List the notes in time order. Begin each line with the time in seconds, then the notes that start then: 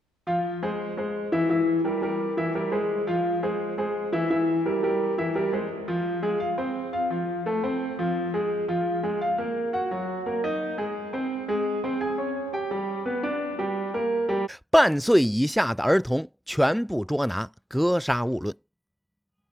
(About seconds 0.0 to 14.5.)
0.27 F3 F4 F5
0.63 G#3 G#4 C5
0.97 G#3 G#4 C5
1.32 E3 E4 E5
1.50 E3 E4 E5
1.85 G3 G4 A#4
2.02 G3 G4 A#4
2.37 E3 E4 E5
2.55 G3 G4 A#4
2.72 G#3 G#4 C5
3.07 F3 F4 F5
3.43 G#3 G#4 C5
3.78 G#3 G#4 C5
4.13 E3 E4 E5
4.30 E3 E4 E5
4.66 G3 G4 A#4
4.83 G3 G4 A#4
5.18 E3 E4 E5
5.35 G3 G4 A#4
5.53 G#3 G#4 C5
5.88 F3 F4
6.22 G#3 G#4
6.40 F4 F5
6.58 C4 C5
6.93 F4 F5
7.10 F3 F4
7.46 A3 A4
7.64 C4 C5
7.99 F3 F4
8.34 G#3 G#4
8.68 F3 F4
9.03 G#3 G#4
9.21 F4 F5
9.38 A#3 A#4
9.73 F#4 F#5
9.91 F#3 F#4
10.26 A#3 A#4
10.44 D#4 D#5
10.78 G#3 G#4
11.13 C4 C5
11.48 G#3 G#4
11.84 C4 C5
12.01 G#4 G#5
12.18 C#4 C#5
12.53 G4 G5
12.71 G3 G4
13.06 B3 B4
13.23 D4 D5
13.59 G3 G4
13.94 A#3 A#4
14.29 G3 G4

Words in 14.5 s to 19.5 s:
半岁以下的儿童全部捉拿，格杀勿论。